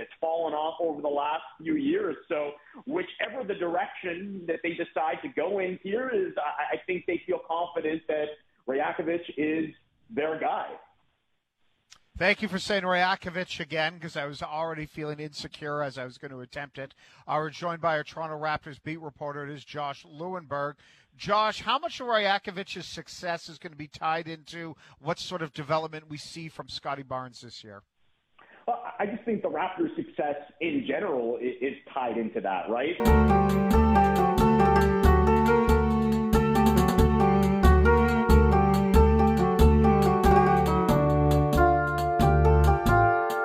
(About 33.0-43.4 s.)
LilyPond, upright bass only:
\new Staff \with { instrumentName = "Upright bass" } { \clef bass \time 6/8 \tempo 4. = 92 d,4. d,4. | d,4. d,4. | d,4. d,4. | d,4. d,4. |
d,4. d,4. | d,4. d,4. | d,4. d,4. | d,4. a,,8 r4 | }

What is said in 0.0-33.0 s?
It's fallen off over the last few years. So whichever the direction that they decide to go in here is, I, I think they feel confident that Rajakovic is their guy. Thank you for saying Rajakovic again, because I was already feeling insecure as I was going to attempt it. Uh, we're joined by our Toronto Raptors beat reporter. It is Josh Lewenberg. Josh, how much of success is going to be tied into what sort of development we see from Scottie Barnes this year? Well, I just think the Raptors' success in general is tied into that, right?